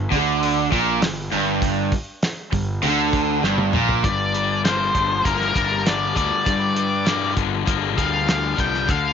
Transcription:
0.10 fingered electric bass D2, overdriven electric guitar D3, kick, open hi-hat
0.43 open hi-hat
0.71 fingered electric bass A#1, overdriven electric guitar A#2, kick, open hi-hat
1.00 fingered electric bass G1, overdriven electric guitar G2, snare, open hi-hat
1.32 fingered electric bass G1, overdriven electric guitar G2, open hi-hat
1.62 kick, open hi-hat
1.92 kick, open hi-hat
2.23 snare, open hi-hat
2.52 fingered electric bass G1, overdriven electric guitar G2, kick, open hi-hat
2.83 fingered electric bass D2, overdriven electric guitar D3, open hi-hat
3.13 kick, open hi-hat
3.42 fingered electric bass G1, overdriven electric guitar G2, snare
3.58 high tom
3.73 fingered electric bass A#1, overdriven electric guitar A#2, mid tom
3.89 floor tom
4.04 fingered electric bass G1, overdriven electric guitar G2, lead electric guitar D5, kick, closed hi-hat
4.34 overdriven electric guitar G3, closed hi-hat
4.65 overdriven electric guitar A#3, lead electric guitar C5, snare, closed hi-hat
4.94 fingered electric bass G1, overdriven electric guitar D3, kick, closed hi-hat
5.24 fingered electric bass G1, overdriven electric guitar A#3, lead electric guitar A#4, kick, closed hi-hat
5.41 snare
5.54 fingered electric bass G1, overdriven electric guitar G3, kick, closed hi-hat
5.85 overdriven electric guitar D3, lead electric guitar D5, snare, closed hi-hat
6.15 fingered electric bass D2, overdriven electric guitar G3, lead electric guitar D5, kick, closed hi-hat
6.44 overdriven electric guitar G2, fingered electric bass G2, kick, closed hi-hat
6.76 overdriven electric guitar G3, closed hi-hat
7.05 overdriven electric guitar A#3, snare, closed hi-hat
7.36 fingered electric bass G1, overdriven electric guitar D3, kick, closed hi-hat
7.66 fingered electric bass G1, overdriven electric guitar A#3, kick, closed hi-hat
7.97 fingered electric bass D2, overdriven electric guitar G3, lead electric guitar F5, kick, closed hi-hat
8.26 overdriven electric guitar D3, snare, closed hi-hat
8.57 fingered electric bass C2, overdriven electric guitar G3, lead electric guitar G5, kick, closed hi-hat
8.74 snare
8.87 fingered electric bass D2, overdriven electric guitar D3, lead electric guitar F5, kick, closed hi-hat

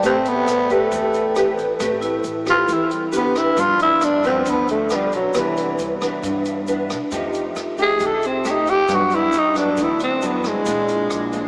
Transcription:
Already playing: vibraphone D5 G5 A5
0.03 upright bass A1, nylon-string guitar A3 C4 G4 B4, tenor saxophone C4, kick, closed hi-hat, shaker
0.25 tenor saxophone B3, closed hi-hat, shaker
0.47 upright bass A1, cross-stick, closed hi-hat, shaker
0.69 tenor saxophone A3, nylon-string guitar C4 G4 B4, kick, closed hi-hat, shaker
0.91 upright bass E2, nylon-string guitar E3, vibraphone A4, kick, closed hi-hat, shaker
1.14 closed hi-hat, shaker
1.35 nylon-string guitar C4 G4 B4, cross-stick, closed hi-hat, shaker
1.58 upright bass A1, kick, closed hi-hat, shaker
1.79 upright bass A1, nylon-string guitar A3 C4 G4 B4, kick, cross-stick, closed hi-hat, shaker
2.01 vibraphone E4, closed hi-hat, shaker
2.24 upright bass A1, closed hi-hat, shaker
2.45 nylon-string guitar C4 G4 B4, kick, cross-stick, closed hi-hat, shaker
2.50 tenor saxophone F4
2.67 upright bass E2, nylon-string guitar E3, kick, closed hi-hat, shaker
2.74 tenor saxophone E4
2.90 tenor saxophone G3, closed hi-hat, shaker
3.12 nylon-string guitar C4 G4 B4, vibraphone D4, closed hi-hat, shaker
3.16 tenor saxophone B3
3.35 upright bass A1, tenor saxophone E4, kick, cross-stick, closed hi-hat, shaker
3.56 upright bass G1, nylon-string guitar G2 F3 B3 D4, kick, closed hi-hat, shaker
3.60 tenor saxophone F4
3.79 tenor saxophone E4, closed hi-hat, shaker
4.01 upright bass G1, tenor saxophone D4, cross-stick, closed hi-hat, shaker
4.23 nylon-string guitar F3 B3 D4, tenor saxophone C4, kick, closed hi-hat, shaker
4.45 upright bass D2, nylon-string guitar D3, kick, closed hi-hat, shaker
4.50 tenor saxophone B3
4.68 tenor saxophone A3, closed hi-hat, shaker
4.89 nylon-string guitar F3 B3 D4, cross-stick, closed hi-hat, shaker
4.95 tenor saxophone G3
5.12 upright bass B1, tenor saxophone F#3, kick, closed hi-hat, shaker
5.34 upright bass C2, nylon-string guitar C3 E3 B3 D4, kick, cross-stick, closed hi-hat, shaker
5.39 tenor saxophone E3
5.57 closed hi-hat, shaker
5.79 upright bass C2, closed hi-hat, shaker
6.00 nylon-string guitar E3 B3 D4, kick, cross-stick, closed hi-hat, shaker
6.23 nylon-string guitar G2, upright bass G2, kick, closed hi-hat, shaker
6.45 closed hi-hat, shaker
6.67 nylon-string guitar E3 B3 D4, closed hi-hat, shaker
6.90 upright bass C2, kick, cross-stick, closed hi-hat, shaker
7.11 upright bass F2, nylon-string guitar F3 A3 D#4 G4, vibraphone F4, kick, closed hi-hat, shaker
7.33 closed hi-hat, shaker
7.56 upright bass F2, cross-stick, closed hi-hat, shaker
7.77 nylon-string guitar A3 D#4 G4, kick, closed hi-hat, shaker
7.82 tenor saxophone G#4
8.00 upright bass C2, nylon-string guitar C3, kick, closed hi-hat, shaker
8.06 tenor saxophone A4
8.22 closed hi-hat, shaker
8.26 tenor saxophone C4
8.44 nylon-string guitar A3 D#4 G4, cross-stick, closed hi-hat, shaker
8.50 tenor saxophone D#4
8.66 upright bass D2, tenor saxophone G4, kick, closed hi-hat, shaker
8.88 nylon-string guitar G2 F#3 B3 D4, upright bass G2, vibraphone D4, kick, cross-stick, closed hi-hat, shaker
8.95 tenor saxophone F#4
9.10 closed hi-hat, shaker
9.15 tenor saxophone E4
9.32 upright bass G2, closed hi-hat, shaker
9.39 tenor saxophone D#4
9.55 nylon-string guitar F#3 B3 D4, tenor saxophone D4, kick, cross-stick, closed hi-hat, shaker
9.77 upright bass D2, nylon-string guitar D3, kick, closed hi-hat, shaker
9.83 tenor saxophone E4
9.99 vibraphone E4, closed hi-hat, shaker
10.03 tenor saxophone C4
10.21 nylon-string guitar F#3 B3 D4, closed hi-hat, shaker
10.26 tenor saxophone B3
10.43 upright bass G2, kick, cross-stick, closed hi-hat, shaker
10.48 tenor saxophone G#3
10.65 upright bass A#1, nylon-string guitar A#2 G#3 C4 D4, kick, closed hi-hat, shaker
10.88 vibraphone F4, closed hi-hat, shaker
11.10 upright bass A#1, vibraphone D4, cross-stick, closed hi-hat, shaker
11.32 nylon-string guitar G#3 C4 D4, kick, closed hi-hat, shaker

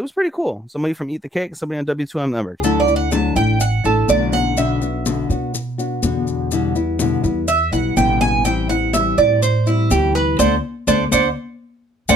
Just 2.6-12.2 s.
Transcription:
Already playing: upright bass D2
2.63 nylon-string guitar D3 F#3 A3 D4 E4, cuban tres A4, high conga, maracas
2.80 cuban tres D5
2.87 nylon-string guitar A3 D4 E4, high conga, maracas
2.96 cuban tres F#5
3.11 nylon-string guitar D3 F#3 A3 D4 E4, cuban tres A5, high conga, maracas
3.36 upright bass A1, nylon-string guitar A3 D4 E4, cuban tres G5, high conga, maracas
3.60 cuban tres F#5, muted nylon-string guitar stroke, high conga, maracas
3.84 upright bass A1, nylon-string guitar A3 D4 E4, cuban tres A4, high conga, maracas
4.08 upright bass B1, nylon-string guitar D3 F#3 A3 D4 E4, cuban tres D5, high conga, maracas
4.32 cuban tres F#5, high conga, maracas
4.57 nylon-string guitar B2 D3 B3 D4 F#4, cuban tres E5, high conga, maracas
4.81 nylon-string guitar B3 D4 F#4, high conga, maracas
5.06 nylon-string guitar B2 D3 B3 D4 F#4, high conga, maracas
5.30 upright bass B2, nylon-string guitar B3 D4 F#4, high conga, maracas
5.54 muted nylon-string guitar stroke, high conga, maracas
5.78 nylon-string guitar B3 D4 F#4, high conga, maracas
6.02 upright bass E2, nylon-string guitar B2 D3 B3 D4 F#4, high conga, maracas
6.27 high conga, maracas
6.51 nylon-string guitar B2 D3 G3 B3 E4, high conga, maracas
6.75 nylon-string guitar G3 B3 E4, high conga, maracas
6.99 nylon-string guitar B2 D3 G3 B3 E4, high conga, maracas
7.24 upright bass E2, nylon-string guitar G3 B3 E4, high conga, maracas
7.48 cuban tres E5, muted nylon-string guitar stroke, high conga, maracas
7.72 upright bass B1, nylon-string guitar G3 B3 E4, cuban tres F#5, high conga, maracas
7.96 upright bass A1, nylon-string guitar B2 D3 G3 B3 E4, cuban tres G5, high conga, maracas
8.21 cuban tres G#5, high conga, maracas
8.45 nylon-string guitar E3 G3 C4 E4, cuban tres G5, high conga, maracas
8.69 nylon-string guitar G3 C4 E4, cuban tres F#5, high conga, maracas
8.93 nylon-string guitar E3 G3 C4 E4, cuban tres E5, high conga, maracas
9.17 upright bass A2, nylon-string guitar G3 C4 E4, cuban tres D5, high conga, maracas
9.42 cuban tres C5, muted nylon-string guitar stroke, high conga, maracas
9.66 nylon-string guitar G3 C4 E4, cuban tres E4, high conga, maracas
9.91 upright bass D2, nylon-string guitar E3 G3 C4 E4, cuban tres G4, high conga, maracas
10.15 cuban tres B4, high conga, maracas
10.39 upright bass D2, nylon-string guitar A3 C4 D4, cuban tres C5 D5 F#5, high conga, maracas
10.87 upright bass D2, nylon-string guitar A3 C4 D4, cuban tres C5 D5 F#5, high conga, maracas
11.12 upright bass D2, nylon-string guitar A3 C4 D4, cuban tres C5 D5 F#5, high conga, maracas
12.09 upright bass D2, nylon-string guitar A3 C4 D4, cuban tres C5 D5 F#5, high conga, maracas

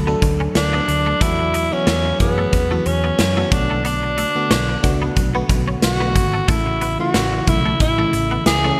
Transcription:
Already playing: fingered electric bass D2, fm electric piano F#3 A3 D4 A4
0.07 fm electric piano F#3 A3 D4 A4, clean electric guitar B3
0.22 fingered electric bass D2, muted clean electric guitar stroke, kick, closed hi-hat
0.40 clean electric guitar C#4
0.55 fingered electric bass D2, tenor saxophone D4, snare, closed hi-hat
0.73 fm electric piano F#3 A3 D4 A4, clean electric guitar B3
0.88 fingered electric bass D2, muted clean electric guitar stroke, closed hi-hat
1.06 clean electric guitar A3
1.21 fingered electric bass E2, fm electric piano E3 F#3 B3 F#4, clean electric guitar A3, tenor saxophone E4, kick, closed hi-hat
1.39 muted clean electric guitar stroke
1.54 clean electric guitar B3, closed hi-hat
1.71 fm electric piano E3 F#3 B3 F#4, tenor saxophone C#4
1.87 fingered electric bass E2, clean electric guitar C#4, snare, closed hi-hat
2.05 muted clean electric guitar stroke
2.19 fingered electric bass F#2, fm electric piano E3 F#3 B3 G#4, tenor saxophone B3, kick, closed hi-hat
2.38 clean electric guitar A3
2.53 fingered electric bass E2, kick, closed hi-hat
2.70 fm electric piano E3 F#3 B3 F#4, clean electric guitar A3
2.86 fingered electric bass E2, tenor saxophone C#4, muted clean electric guitar stroke, closed hi-hat
3.04 clean electric guitar B3
3.19 fingered electric bass F#2, snare, closed hi-hat
3.36 fm electric piano E3 F#3 B3 F#4, clean electric guitar A3
3.51 fingered electric bass B1, fm electric piano D3 A3 B3 F#4, tenor saxophone D4, muted clean electric guitar stroke, kick, closed hi-hat
3.70 clean electric guitar A3
3.85 clean electric guitar B3, tenor saxophone D4, closed hi-hat
4.03 muted clean electric guitar stroke
4.18 clean electric guitar A3, closed hi-hat
4.35 fm electric piano D3 A3 B3 F#4
4.51 fingered electric bass B1, clean electric guitar C#4, snare, closed hi-hat
4.69 muted clean electric guitar stroke
4.83 fingered electric bass C#2, fm electric piano A3 B3 D4 F#4, kick, closed hi-hat
5.02 clean electric guitar B3
5.16 fingered electric bass B1, kick, closed hi-hat
5.34 fm electric piano D3 A3 B3 F#4, clean electric guitar B3
5.49 fingered electric bass B1, muted clean electric guitar stroke, kick, closed hi-hat
5.68 clean electric guitar C#4
5.82 fingered electric bass B1, tenor saxophone F#4, snare, closed hi-hat
6.00 fm electric piano D3 A3 B3 F#4, clean electric guitar B3
6.15 fingered electric bass G#1, muted clean electric guitar stroke, kick, closed hi-hat
6.34 clean electric guitar A3
6.48 fingered electric bass A1, fm electric piano C#3 E3 A3 E4, clean electric guitar A3, tenor saxophone E4, kick, closed hi-hat
6.66 muted clean electric guitar stroke
6.81 clean electric guitar B3, closed hi-hat
6.99 fm electric piano C#3 E3 A3 E4, tenor saxophone F#4
7.14 fingered electric bass A1, clean electric guitar C#4, snare, closed hi-hat
7.33 muted clean electric guitar stroke
7.47 fingered electric bass B1, fm electric piano C#3 E3 A3 E4, tenor saxophone E4, kick, closed hi-hat
7.66 clean electric guitar A3
7.80 fingered electric bass A1, tenor saxophone E4, kick, closed hi-hat
7.98 fm electric piano C#3 E3 A3 E4, clean electric guitar A3
8.13 fingered electric bass A1, muted clean electric guitar stroke, closed hi-hat
8.31 clean electric guitar B3
8.46 fingered electric bass C#2, tenor saxophone G#4, snare, closed hi-hat
8.64 fm electric piano C#3 E3 A3 C#4, clean electric guitar A3

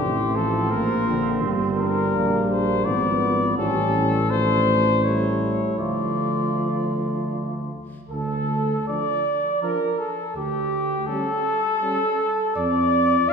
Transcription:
Already playing: french horn A3, trumpet G4
0.00 bass trombone A1, trombone E3, flugelhorn C4
0.36 trombone F3, trumpet A4
0.71 bass trombone A#1, trombone F3, french horn A#3, trumpet A#4
1.08 trombone D3
1.42 bass trombone G1, trombone G3, french horn A#3
1.78 french horn D4, trumpet A#4
2.14 bass trombone A#1, flugelhorn A#3
2.50 trumpet C5
2.85 bass trombone G#1, trombone F3, flugelhorn B3, french horn B3, trumpet D5
3.57 bass trombone A1, trombone E3, french horn G3, flugelhorn C#4, trumpet A4
4.30 trombone F3, french horn A3, flugelhorn D4, trumpet C5
5.04 trombone G3, french horn A3, flugelhorn E4, trumpet C#5
5.79 bass trombone D2, trombone F3, french horn A3, flugelhorn F4, trumpet D5
8.09 bass trombone D2, trumpet A4, flugelhorn A4
8.88 trombone F3, french horn D4, trumpet D5, flugelhorn D5
9.62 trombone F3, french horn D4, flugelhorn A#4, trumpet A#4
9.99 trumpet A4, flugelhorn A4
10.36 bass trombone D2, trumpet G4, flugelhorn G4
11.07 trombone G3, french horn C#4, trumpet A4, flugelhorn A4
11.81 trombone G3, french horn C#4
12.56 bass trombone F2, flugelhorn D5, trumpet D5
13.28 trombone F3, flugelhorn F5

